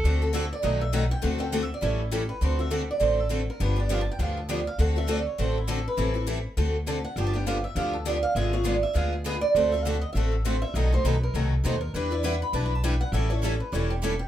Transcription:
X:1
M:4/4
L:1/16
Q:"Swing" 1/4=202
K:Dmix
V:1 name="Steel-string acoustic guitar"
z4 e2 d2 ^d2 e2 f2 g2 | f2 g2 (3f2 e2 d2 ^c2 E2 G2 B2 | c2 e2 f2 d2 c2 A2 z2 _B2 | B2 d2 (3=f2 a2 g2 f2 A2 d2 f2 |
f2 e2 d2 ^c2 =c2 E2 A2 B2- | B4 z8 a2 f2 | (3g2 a2 g2 =f2 e2 f2 A2 d2 f2 | e2 ^c2 d2 e2 ^e2 ^G2 B2 d2 |
c2 e2 f2 _e2 =e2 A2 c2 e2 | ^d2 c2 B2 _B2 A2 z2 c2 B2 | B2 d2 f2 b2 (3a2 b2 a2 g2 f2 | e2 ^c2 A2 B2 c2 G2 z2 g2 |]
V:2 name="Violin"
A3 z12 z | z16 | z16 | z16 |
z16 | z16 | z16 | z16 |
z16 | z16 | z16 | z16 |]
V:3 name="Steel-string acoustic guitar"
[D,A,CFA]2 [CFA]2 [D,A,CFA]2 z2 [B,,F,A,^DF]2 z2 [B,,F,A,DF]2 z2 | [D,A,CFA]2 [CFA]2 [D,A,CFA]2 z2 [E,G,^CEA]2 z2 [E,G,CEA]2 z2 | [D,A,CFA]2 [CFA]2 [D,A,CFA]2 z2 [D,A,CFA]2 z2 [D,A,CFA]2 z2 | [D,=F,B,DG]2 [B,DG]2 [D,F,B,DG]2 z2 [D,F,B,DG]2 z2 [D,F,B,DG]2 z2 |
[D,A,CFA]2 [CFA]2 [D,A,CFA]2 z2 [D,A,CFA]2 z2 [D,A,CFA]2 z2 | [E,G,CEA]2 [CEA]2 [E,G,CEA]2 z2 [D,A,CFA]2 z2 [D,A,CFA]2 z2 | [D,=F,B,DG]2 [B,DG]2 [D,F,B,DG]2 z2 [D,F,B,DG]2 z2 [D,F,B,DG]2 z2 | [D,^G,B,^E^G]2 [B,EG]2 [D,G,B,EG]2 z2 [D,G,B,EG]2 z2 [D,G,B,EG]2 z2 |
[D,A,CFA]2 [CFA]2 [D,A,CFA]2 z2 [D,A,CFA]2 z2 [D,A,CFA]2 z2 | [B,,F,A,^DF]2 [A,DF]2 [B,,F,A,DF]2 z2 [B,,F,A,DF]2 z2 [B,,F,A,DF]2 z2 | [E,G,DEB]2 [DEB]2 [E,G,DEB]2 z2 [E,G,DEB]2 z2 [E,G,DEB]2 z2 | [E,G,^CEA]2 [CEA]2 [E,G,CEA]2 z2 [E,G,CEA]2 z2 [E,G,CEA]2 z2 |]
V:4 name="Steel-string acoustic guitar"
[D,A,CFA]2 z2 [D,A,CFA]2 z2 [B,,^D,F,B,^DA]2 z2 [B,,D,F,B,DA]2 z2 | [D,A,CFA]2 z2 [D,A,CFA]2 z2 [E,G,^CEA]2 z2 [E,G,CEA]2 z2 | [D,A,CFA]2 z2 [D,A,CFA]2 z2 [D,A,CFA]2 z2 [D,A,CFA]2 z2 | [D,=F,B,DG]2 z2 [D,F,B,DG]2 z2 [D,F,B,DG]2 z2 [D,F,B,DG]2 z2 |
[D,A,CFA]2 z2 [D,A,CFA]2 z2 [D,A,CFA]2 z2 [D,A,CFA]2 z2 | [E,G,CEA]2 z2 [E,G,CEA]2 z2 [D,A,CFA]2 z2 [D,A,CFA]2 z2 | [D,=F,B,DG]2 z2 [D,F,B,DG]2 z2 [D,F,B,DG]2 z2 [D,F,B,DG]2 z2 | [D,^G,B,^E^G]2 z2 [D,G,B,EG]2 z2 [D,G,B,EG]2 z2 [D,G,B,EG]2 z2 |
[D,A,CFA]2 z2 [D,A,CFA]2 z2 [D,A,CFA]2 z2 [D,A,CFA]2 z2 | [B,,^D,F,B,^DA]2 z2 [B,,D,F,B,DA]2 z2 [B,,D,F,B,DA]2 z2 [B,,D,F,B,DA]2 z2 | [E,G,DEB]2 z2 [E,G,DEB]2 z2 [E,G,DEB]2 z2 [E,G,DEB]2 z2 | [E,G,^CEA]2 z2 [E,G,CEA]2 z2 [E,G,CEA]2 z2 [E,G,CEA]2 z2 |]
V:5 name="Upright bass" clef=bass
D,,8 B,,,8 | D,,8 A,,,8 | D,,8 A,,,8 | G,,,8 D,,8 |
D,,8 A,,,8 | A,,,8 D,,8 | G,,,8 D,,8 | ^G,,,8 D,,8 |
D,,8 A,,,8 | B,,,4 B,,,4 C,,4 ^D,,4 | E,,8 B,,,8 | A,,,8 E,,,8 |]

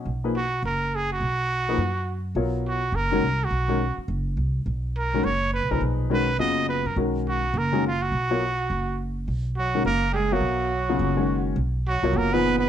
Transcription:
X:1
M:4/4
L:1/16
Q:"Swing" 1/4=208
K:Blyd
V:1 name="Muted trumpet"
z4 F4 A4 G2 F2- | F12- F2 z2 | z4 F4 A6 F2- | F6 z8 z2 |
z4 A4 c4 B2 A2 | z4 B4 d4 B2 A2 | z4 F4 A4 E2 F2- | F12 z4 |
z4 F4 A3- A/2 =G/2 ^G2 F2- | F12- F2 z2 | z4 F4 A2 B4 B2 |]
V:2 name="Grand piano"
z2 [E,A,DGB]2 z12 | z6 [E,A,DGB]2 z8 | [F,B,EAc]6 z4 [D,G,CFA]2 z4 | z2 [D,G,CFA]2 z12 |
z6 [D,G,CFA]2 z6 [A,,E,DGB]2- | [A,,E,DGB]4 [D,G,CFA]2 z2 [C,F,B,EG]6 z2 | [D,G,CFA]6 z4 [D,G,CFG]2 z4 | z2 [F,B,EAc]2 z12 |
z6 [D,G,CFA]2 z6 [F,B,Ace]2- | [F,B,Ace]4 z2 [C,F,B,EG]4 [D,G,CFc]6 | z6 [F,B,EAc]4 [A,,E,DGB]6 |]
V:3 name="Alto saxophone" clef=bass
z16 | z16 | z16 | z16 |
z16 | z16 | z16 | z16 |
z4 F,4 A,3- A,/2 =G,/2 ^G,2 F,2- | F,12- F,2 z2 | z4 F,4 A,2 B,4 B,2 |]
V:4 name="Upright bass" clef=bass
B,,,8 F,,,8 | B,,,8 F,,8 | B,,,8 F,,,4 =C,,4 | B,,,6 z2 F,,,4 =C,,4 |
B,,,8 F,,,4- (3F,,,2 B,,,2 =C,,2 | B,,,8 F,,,6 F,,2 | B,,,8 F,,,8 | B,,,8 F,,,8 |
B,,,8 F,,,8 | B,,,8 F,,,8 | B,,,6 =C,,2 F,,,8 |]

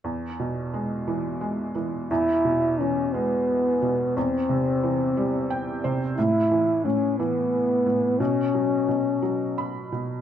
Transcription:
X:1
M:6/8
L:1/8
Q:3/8=59
K:E
V:1 name="Trombone"
z6 | E2 C B,3 | =C4- C z | E2 C B,3 |
C4- C z |]
V:2 name="Felt piano"
z6 | z6 | z4 =g =c | z6 |
z4 b2 |]
V:3 name="Felt piano" clef=bass
E,, B,, G, E, G, E, | E,, B,, E, G,2 B,, | E,, =C, E, =G,2 C, | A,, E, A,, E,2 A,, |
B,, F, B,, F,2 B,, |]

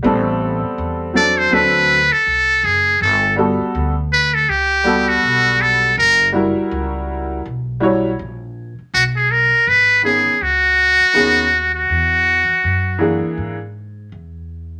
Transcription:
X:1
M:4/4
L:1/16
Q:"Swing 16ths" 1/4=81
K:F#mix
V:1 name="Muted trumpet"
z6 =d =c B3 =A3 G2 | =A2 z4 B A =G3 F3 A2 | A2 z12 z2 | F G A2 B2 G2 F6- F F- |
F6- F z8 z |]
V:2 name="Upright piano"
[=G,B,=C=A]6 [F,C=DA]2 [F,CDA]2 z6 | z2 [=G,B,F=A]2 z6 [G,B,FA]6 | z2 [=G,EFA]6 z2 [G,EFc]2 z4 | z6 [D,B,CG]2 z4 [D,B,CG]2 z2 |
z6 [E,A,=DG]2 z8 |]
V:3 name="Upright bass" clef=bass
=A,,,3 z E,,4 =D,,3 z =C,,2 F,,,2 | =G,,,3 z =D,,4 C,,4 B,,,4 | F,,,3 z C,,4 B,,,4 A,,,3 z | B,,,3 z G,,,3 z C,,3 z D,,4 |
E,,3 z F,,3 z G,,4 E,,4 |]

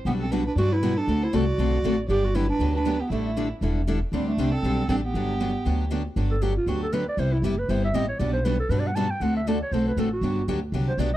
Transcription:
X:1
M:4/4
L:1/8
Q:"Swing" 1/4=236
K:G
V:1 name="Violin"
G A B B d B2 A- | A c d4- d z | d d B B2 B2 G | E3 z4 z |
D D2 A3 A G- | G6 z2 | z8 | z8 |
z8 | z8 | z8 |]
V:2 name="Clarinet"
B, C D D F E2 D- | D E F4- F z | G F E D2 D2 B, | A,3 z4 z |
G, A,2 C3 C B,- | B,6 z2 | z A G =F ^F A B d | c E G B c e _e ^c |
d c B A (3B d f a g | f e d ^c =c B A F- | F2 z3 c d z |]
V:3 name="Steel-string acoustic guitar"
[B,,G,B,DF] z [B,,G,B,DF] z [B,,G,B,DF] z [B,,G,B,DF] z | [D,A,CFA] z [D,A,CFA] z [D,A,CFA] z [D,A,CFA] z | [D,F,B,DG] z [D,F,B,DG] z [D,F,B,DG] z [D,F,B,DG] z | [D,G,DEA] z [D,G,DEA] z [D,G,DEA] z [D,G,DEA] z |
[D,G,CDG] z [D,G,CDG] z [D,G,CDG] z [D,G,CDG] z | [D,F,B,DG] z [D,F,B,DG] z [D,F,B,DG] z [D,F,B,DG] z | [D,F,B,DG] z [D,F,B,DG] z [D,F,B,DG] z [D,F,B,DG] z | [C,G,B,EG] z [C,G,B,EG] z [C,G,B,EG] z [C,G,B,EG] z |
[B,,G,B,DF] z [B,,G,B,DF] z [B,,G,B,DF] z [B,,G,B,DF] z | [D,A,CFA] z [D,A,CFA] z [D,A,CFA] z [D,A,CFA] z | [D,F,B,DG] z [D,F,B,DG] z [D,F,B,DG] z [D,F,B,DG] z |]
V:4 name="Steel-string acoustic guitar"
[B,,F,B,DGB] z [B,,F,B,DGB] z [B,,F,B,DGB] z [B,,F,B,DGB] z | [D,A,CFA] z [D,A,CFA] z [D,A,CFA] z [D,A,CFA] z | [D,F,B,DG] z [D,F,B,DG] z [D,F,B,DG] z [D,F,B,DG] z | [D,G,DEA] z [D,G,DEA] z [D,G,DEA] z [D,G,DEA] z |
[D,G,CDG] z [D,G,CDG] z [D,G,CDG] z [D,G,CDG] z | [D,F,B,DG] z [D,F,B,DG] z [D,F,B,DG] z [D,F,B,DG] z | [D,F,B,DG] z [D,F,B,DG] z [D,F,B,DG] z [D,F,B,DG] z | [C,G,B,EG] z [C,G,B,EG] z [C,G,B,EG] z [C,G,B,EG] z |
[B,,F,B,DGB] z [B,,F,B,DGB] z [B,,F,B,DGB] z [B,,F,B,DGB] z | [D,A,CFA] z [D,A,CFA] z [D,A,CFA] z [D,A,CFA] z | [D,F,B,DG] z [D,F,B,DG] z [D,F,B,DG] z [D,F,B,DG] z |]
V:5 name="Upright bass" clef=bass
B,,,4 G,,4 | D,,2 C,,2 B,,,2 A,,,2 | G,,,4 D,,4 | A,,,4 E,,,4 |
D,,2 C,,2 B,,,2 A,,,2 | G,,,4 D,,4 | G,,,4 D,,4 | C,,2 F,,,2 G,,,2 A,,,2 |
B,,,4 G,,4 | D,,4 B,,,2 A,,,2 | G,,,2 D,,2 C,,2 B,,,2 |]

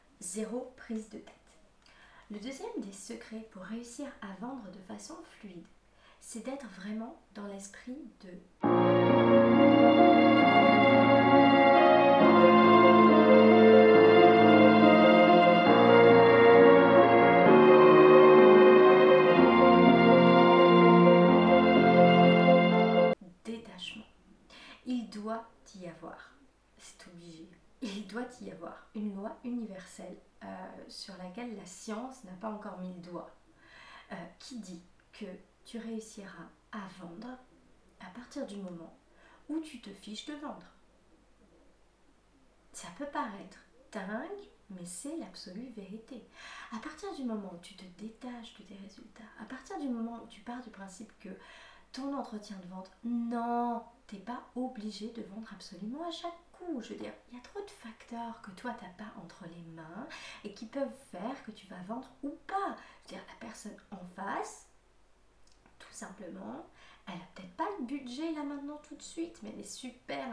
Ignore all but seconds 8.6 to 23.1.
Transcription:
X:1
M:4/4
L:1/16
Q:1/4=67
K:Bbm
V:1 name="Violin section"
d4 f8 f2 e2 | f4 f12- | f4 d4 c8 | f8 f8 |]
V:2 name="Violin section"
B4 d12 | c4 c2 c8- c2 | d8 e4 e4 | B8 c8 |]
V:3 name="Grand piano"
B,,, d F,, d D d F d F,, d F,, d D d F d | =A,,, c =A,, c E c F c A,,, F A,, c E c F c | B,,, B F,, B D B F B E,, c E, c C c G c | F,, c C, c C c B c F,, c C, c C c =A c |]
V:4 name="Clarinet"
F4 E4 D8 | F4 =A8- A2 z2 | B6 A2 G8 | F12- F2 z2 |]
V:5 name="Viola section" clef=bass
F,2 B,6 A,2 G,2 F,4 | F,2 =A,6 F,2 E,2 F,4 | F,2 F,6 G,2 B,2 A,2 G,2 | B,8 =A,8 |]
V:6 name="Cello section" clef=bass
B,,16 | =A,,16 | B,,8 E,,8 | F,,16 |]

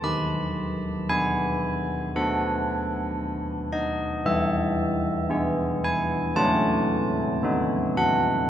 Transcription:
X:1
M:4/4
L:1/8
Q:1/4=57
K:Bmix
V:1 name="Church bells"
b2 g2 f3 d | e3 g a3 f |]
V:2 name="Church bells"
D,2 B,2 [B,A]4 | E,2 [B,G]2 [A,CF]2 [B,DF]2 |]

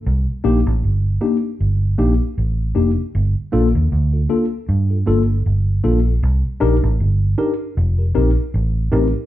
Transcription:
X:1
M:4/4
L:1/16
Q:"Swing 16ths" 1/4=78
K:Cdor
V:1 name="Tine electric piano"
z2 [B,DEG] z3 [B,DEG] z3 [B,DEG] z3 [B,DEG] z | z2 [B,DFA] z2 [FA] [B,DFA] z2 [FA] [B,DFA] z3 [B,DFA] [FA] | z2 [DEGB] z3 [DEGB] z2 [GB] [CEGB] z3 [CEGB] z |]
V:2 name="Fingered electric bass" clef=bass
C,, z B,,, A,,, G,,,2 z2 G,,,2 B,,, z A,,,2 F,,, z | G,,, z B,,, E,, D,,2 z2 G,,2 G,,,2 G,,,2 B,,,2 | C,, z B,,, A,,, G,,,2 z2 F,,,2 B,,, z A,,,2 A,,, z |]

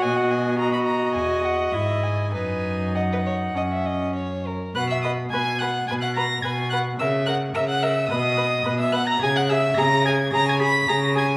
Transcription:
X:1
M:4/4
L:1/16
Q:1/4=107
K:B
V:1 name="Violin"
g f g2 a b a2 g2 f2 e2 g2 | g4 f8 z4 | f' e' d'2 g'2 f'2 g' f' a'2 g'2 f'2 | e'2 f'2 e' f' e'2 d'4- d' e' f' a' |
g' f' e'2 a'2 g'2 a' g' b'2 a'2 g'2 |]
V:2 name="Violin"
d4 d12 | B4 d B c2 d e d2 c2 A2 | f e d2 g2 f2 g f a2 g2 f2 | e2 f2 e f e2 d4- d e f a |
g f e2 a2 g2 a g b2 a2 g2 |]
V:3 name="Viola"
F4 F8 E4 | D8 C6 z2 | B2 B2 B2 B2 B2 B2 B2 B2 | A2 A2 A2 A2 B2 B2 B2 B2 |
G2 G2 G2 G2 G2 G2 G2 G2 |]
V:4 name="Cello" clef=bass
B,,8 E,,4 G,,4 | F,,8 F,,6 z2 | B,,4 B,,4 B,,4 B,,4 | C,4 C,4 B,,4 B,,4 |
C,4 C,4 C,4 C,4 |]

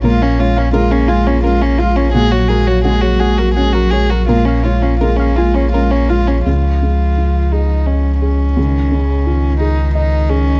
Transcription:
X:1
M:6/8
L:1/16
Q:3/8=57
K:Db
V:1 name="Synth pluck"
B f d f B f a d B d f d | G d B d G d g B G B d B | B f d f B f a d B d f d | z12 |
z12 |]
V:2 name="Felt piano"
[B,,F]2 D2 A,2 F2 D2 F2 | B,,2 G2 A,2 G2 D2 G2 | B,,2 F2 A,2 F2 D2 F2 | D,,2 A,2 F2 A2 e2 A2 |
D,,2 A,2 F2 A2 e2 A2 |]
V:3 name="Violin"
F D F D F D F D F D F D | A G A G A G A G A G A G | F D F D F D F D F D F D | F6 E2 D2 D2- |
D6 E2 E2 D2 |]
V:4 name="Cello" clef=bass
A, B, A, B, A, B, A, B, A, B, A, B, | A, G, A, G, A, G, A, G, A, G, A, G, | A, B, A, B, A, B, A, B, A, B, A, B, | F,12 |
E,2 D,2 E,8 |]
V:5 name="Sub bass" clef=bass
B,,,12- | B,,,12 | B,,,12 | D,,12- |
D,,12 |]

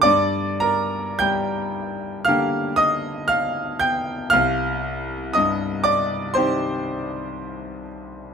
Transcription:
X:1
M:4/4
L:1/8
Q:1/4=59
K:Cdor
V:1 name="Grand piano"
[dd'] [Bb] [gg']2 [ff'] [ee'] [ff'] [gg'] | [ff']2 [ee'] [dd'] [cc']3 z |]
V:2 name="Grand piano" clef=bass
G,,2 G,2 [D,B,G]4 | C,,2 G,,2 [E,CG]4 |]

